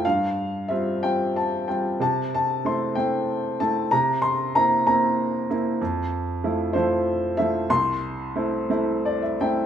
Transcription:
\new Staff \with { instrumentName = "Upright piano" } { \time 6/8 \key c \major \tempo 4. = 63 << { f''4 e''8 g''8 a''8 g''8 | a''8 a''8 c'''8 g''4 a''8 | bes''8 c'''8 bes''8 bes''4 r8 | r4. c''4 e''8 |
c'''2 d''16 e''16 g''8 | } \\ { g,4 <g c' f'>8 <g c' f'>4 <g c' f'>8 | c4 <a c' e'>8 <a c' e'>4 <a c' e'>8 | c4 <bes c' e'>8 <bes c' e'>4 <bes c' e'>8 | f,4 <f a e'>8 <f a e'>4 <f a e'>8 |
c,4 <a c' e'>8 <a c' e'>4 <a c' e'>8 | } >> }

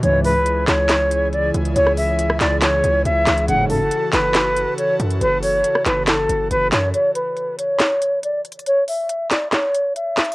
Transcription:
<<
  \new Staff \with { instrumentName = "Flute" } { \time 4/4 \key fis \minor \tempo 4 = 139 cis''8 b'4 cis''4. d''8 r8 | cis''8 e''4 d''8 cis''4 e''4 | fis''8 a'4 b'4. cis''8 r8 | b'8 cis''4 b'8 a'4 b'8 cis''8 |
cis''8 b'4 cis''4. d''8 r8 | cis''8 e''4 d''8 cis''4 e''4 | }
  \new Staff \with { instrumentName = "Analog synth pad" } { \time 4/4 \key fis \minor << { <e' gis'>1~ | <e' gis'>1 | <fis' a'>1~ | <fis' a'>1 |
r1 | r1 | } \\ { <cis e>1~ | <cis e>1~ | <cis e>1~ | <cis e>1 |
r1 | r1 | } >> }
  \new Staff \with { instrumentName = "Analog polysynth" } { \clef bass \time 4/4 \key fis \minor <cis, gis, e>8. r2. r16 | r1 | <a,, gis, cis>8. r2. r16 | r1 |
r1 | r1 | }
  \new Staff \with { instrumentName = "808-style bass" } { \clef bass \time 4/4 \key fis \minor cis,4. cis,2 cis,8 | cis,4. cis,4 cis,8 cis,8 cis,8 | fis,,4 r8 fis,,4~ fis,,16 r8. fis,8 | fis,,4 r8 fis,,4 fis,,8 fis,,8 fis,8 |
r1 | r1 | }
  \new DrumStaff \with { instrumentName = "Drums" } \drummode { \time 4/4 hh8 hho8 hh8 <hc hh sn>8 <hc hh sn>8 hh8 hh8 hh16 hh16 | hh16 ss16 hho8 hh16 ss16 <hc hh sn>8 <hc hh sn>8 hh8 hh8 <hc hh sn>16 hh16 | hh8 hho8 hh8 <hc hh sn>8 <hc hh sn>8 hh8 hh8 hh16 hh16 | hh8 hho8 hh16 ss16 <hc hh sn>8 <hc hh sn>8 hh8 hh8 <hc hh sn>8 |
hh8 hh8 hh8 hh8 <hc hh sn>8 hh8 \tuplet 3/2 { hh16 r16 r16 hh16 hh16 hh16 } | hh8 hho8 hh8 <hc hh sn>8 <hc hh sn>8 hh8 \tuplet 3/2 { hh16 r16 r16 <hc hh sn>16 hh16 r16 } | }
>>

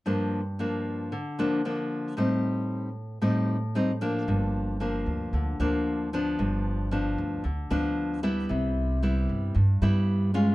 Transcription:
<<
  \new Staff \with { instrumentName = "Nylon-string guitar" } { \time 4/4 \key g \minor \tempo 4 = 114 << { <f bes d'>8 r8 <f bes d'>4 r8 <f bes d'>8 <f bes d'>4 | <g c' ees'>4. r8 <g c' ees'>8 r8 <g c' ees'>8 <f bes d'>8~ | <f bes d'>4 <f bes d'>4. <f bes d'>4 <f b d'>8~ | <f b d'>4 <f b d'>4 r8 <f b d'>4 <g b e'>8~ |
<g b e'>4 <g b e'>4 r8 <g b e'>4 <aes cis' f'>8 | } \\ { g,2 d2 | a,2 a,2 | g,2 d2 | g,2 d2 |
c2 g,2 | } >> }
  \new Staff \with { instrumentName = "Upright bass" } { \clef bass \time 4/4 \key g \minor r1 | r1 | g,,4. d,8 d,8 d,4. | g,,4. d,8 d,8 d,4. |
c,4. g,8 g,8 g,4. | }
>>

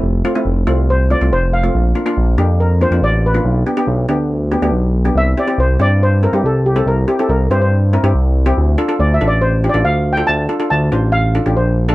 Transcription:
<<
  \new Staff \with { instrumentName = "Steel pan" } { \time 4/4 \key c \mixolydian \tempo 4 = 140 a'4~ a'16 r8. c''8 d''8 c''8 f''8~ | f''8 r4. bes'8 c''8 d''8 b'8~ | b'8 r2. r8 | e''8 d''8 c''8 d''8 c''8 bes'16 g'16 a'8 g'16 a'16 |
bes'8 g'16 a'16 bes'8 c''16 c''8 r4. r16 | r4 \tuplet 3/2 { d''8 e''8 d''8 c''4 d''8 f''4 g''8 } | a''8 r8 a''4 f''4 c''8 r8 | }
  \new Staff \with { instrumentName = "Steel pan" } { \time 4/4 \key c \mixolydian r8 <a c' f'>16 <a c' e'>8 r16 <a c' f'>8 r8 <a c' f'>16 <a c' f'>8 r8 <a c' f'>16 | r8 <bes d' f'>16 <bes d' f'>8 r16 <bes d' g'>8 r8 <bes d' f'>16 <bes d' f'>8 r8 <bes d' f'>16 | r8 <b d' g'>16 <b d' g'>8 r16 <b d' g'>8 r8 <b d' g'>16 <b d' g'>8 r8 <b d' g'>16 | r8 <c' e' g'>16 <c' e' g'>8 r16 <c' e' g'>8 r8 <c' e' a'>16 <c' e' g'>8 r8 <c' e' a'>16~ |
<c' e' a'>16 r16 <c' e' g'>16 <c' e' g'>8 r16 <c' e' g'>8 r8 <c' e' bes'>16 <c' e' g'>8 r8 <c' e' g'>16 | r8 <d' f' a'>16 <d' f' a'>8 r16 <d' f' a'>8 r8 <d' f' g'>16 <d' f' a'>8 r8 <d' f' a'>16~ | <d' f' a'>16 r16 <d' f' a'>16 <d' f' a'>8 r16 <d' f' c''>8 r8 <d' f' a'>16 <d' f' g'>8 r8 <d' f' a'>16 | }
  \new Staff \with { instrumentName = "Analog synth bass" } { \clef bass \time 4/4 \key c \mixolydian f,,8 r8 f,,8 c,4~ c,16 c,16 f,,4 | bes,,8 r8 bes,,8 f,4~ f,16 f,16 a,,4 | b,,8 r8 b,,8 d,4~ d,16 d,16 b,,4 | c,8 r8 c,8 g,4~ g,16 g,16 c,4 |
c,8 r8 c,8 g,4~ g,16 g,16 c,4 | d,8 r8 d,8 a,,4~ a,,16 a,,16 d,4 | d,8 r8 d,8 a,,4~ a,,16 a,,16 bes,,4 | }
>>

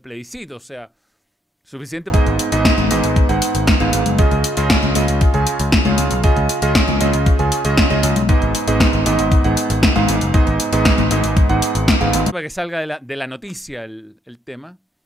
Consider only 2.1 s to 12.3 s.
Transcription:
<<
  \new Staff \with { instrumentName = "Electric grand piano" } { \time 4/4 \key gis \dorian \tempo 4 = 117 <gis, b dis' gis' dis''>8. <gis, b dis' gis' dis''>8. <gis, b dis' gis' dis''>8. <gis, b dis' gis' fis''>4 <gis, b dis' gis' eis''>8. | <cis cis' eis' gis' dis''>8. <cis cis' eis' gis' dis''>8. <cis cis' eis' gis' dis''>8. <cis cis' eis' gis' gis''>4 <cis cis' eis' gis' eis''>8. | <cis cis' eis' gis' dis''>8. <cis cis' eis' gis' dis''>8. <cis cis' eis' gis' dis''>8. <cis cis' eis' gis' gis''>8 <cis cis' eis' gis' dis''>8 <cis cis' eis' gis' dis''>8 r16 | <gis, b dis' gis' dis''>8. <gis, b dis' gis' dis''>8. <gis, b dis' gis' dis''>8. <gis, b dis' gis' fis''>4 <gis, b dis' gis' eis''>8. |
<gis, b dis' gis' dis''>8. <gis, b dis' gis' dis''>8. <gis, b dis' gis' dis''>8. <gis, b dis' gis' fis''>4 <gis, b dis' gis' eis''>8. | }
  \new Staff \with { instrumentName = "Picked electric bass" } { \clef bass \time 4/4 \key gis \dorian r16 gis,,16 r16 gis,,16 r16 gis,,16 gis,,16 gis,,16 r16 gis,,16 r16 gis,,16 r16 gis,,16 gis,,16 fis,,16 | r16 cis,16 r16 cis,16 r16 cis,16 cis,16 cis,16 r16 cis,16 r16 cis,16 r16 cis,16 cis,16 b,,16 | r16 cis,16 r16 cis,16 r16 cis,16 cis,16 cis,16 r16 cis,16 r16 cis,16 r16 cis,16 cis,16 b,,16 | r16 gis,,16 r16 gis,,16 r16 gis,,16 gis,,16 gis,,16 r16 gis,,16 r16 gis,,16 r16 gis,,16 gis,,16 fis,,16 |
r16 gis,,16 r16 gis,,16 r16 gis,,16 gis,,16 gis,,16 r16 gis,,16 r16 gis,,16 r16 gis,,16 gis,,16 fis,,16 | }
  \new DrumStaff \with { instrumentName = "Drums" } \drummode { \time 4/4 <hh bd>16 hh16 hh16 hh16 <hh bd sn>16 <cgho hh>16 hh16 hh16 <hh bd>16 hh16 hh16 hh16 <hh bd sn>16 hh16 hh16 <cgho hh>16 | <hh bd>16 hh16 hh16 hh16 <hh bd sn>16 hh16 hh16 hh16 <hh bd>16 hh16 hh16 hh16 <hh bd sn>16 <cgho hh>16 hh16 hh16 | <hh bd>16 hh16 hh16 hh16 <hh bd sn>16 <cgho hh>16 hh16 hh16 <hh bd>16 hh16 hh16 hh16 <hh bd sn>16 hh16 hh16 <cgho hh>16 | <hh bd>16 hh16 hh16 hh16 <hh bd sn>16 hh16 hh16 hh16 <hh bd>16 hh16 hh16 hh16 <hh bd sn>16 <cgho hh>16 hh16 hh16 |
<hh bd>16 hh16 hh16 hh16 <hh bd sn>16 <cgho hh>16 hh16 hh16 <hh bd>16 hh16 hh16 hh16 <hh bd sn>16 hh16 hh16 <cgho hh>16 | }
>>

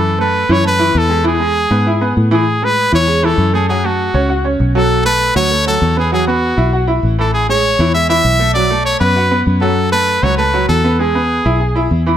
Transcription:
<<
  \new Staff \with { instrumentName = "Trumpet" } { \time 4/4 \key a \major \tempo 4 = 197 a'8 b'4 cis''8 b'4 a'4 | gis'2. r8 gis'8~ | gis'8 b'4 cis''4 a'4 gis'8 | gis'8 fis'2 r4 a'8~ |
a'8 b'4 cis''4 a'4 gis'8 | gis'8 fis'2 r4 a'8 | gis'8 cis''4. e''8 e''4. | d''4 cis''8 b'4. r8 a'8~ |
a'8 b'4 cis''8 b'4 a'4 | gis'2. r4 | }
  \new Staff \with { instrumentName = "Upright piano" } { \time 4/4 \key a \major <e e'>8 <a a'>4 <e e'>8 <a a'>8 <e e'>4 <gis gis'>8 | <e e'>8 <gis gis'>4 <b b'>8 <e' e''>8 <b b'>4 <e e'>8 | r8 <gis gis'>4 <e e'>8 <gis gis'>8 <e e'>4 <a a'>8 | <fis fis'>8 <a a'>4 <cis' cis''>8 <fis' fis''>8 <cis' cis''>4 <fis fis'>8~ |
<fis fis'>8 <a a'>4 <fis fis'>8 <a a'>8 <fis fis'>4 <b b'>8 | <fis fis'>8 <b b'>4 <e' e''>8 <fis' fis''>8 <e' e''>4 <e e'>8~ | <e e'>8 <gis gis'>4 <e e'>8 <gis gis'>8 <e e'>4 <a a'>8 | <fis fis'>8 <a a'>4 <b b'>8 <fis' fis''>8 <b b'>4 <fis fis'>8~ |
<fis fis'>8 <a a'>4 <fis fis'>8 <a a'>8 <fis fis'>4 <b b'>8 | <gis gis'>8 <b b'>4 <e' e''>8 <gis' gis''>8 <e' e''>4 <e e'>8 | }
  \new Staff \with { instrumentName = "Fingered electric bass" } { \clef bass \time 4/4 \key a \major fis,4. fis,4. e,4~ | e,4. gis,4. a,4~ | a,4. e,4. fis,4~ | fis,4. cis,4. b,,4~ |
b,,4. d,4. e,4~ | e,4. b,,4. a,,4~ | a,,4. e,4. b,,4~ | b,,4. fis,4. fis,4~ |
fis,4. cis,4. e,4~ | e,4. b,,4. e,4 | }
>>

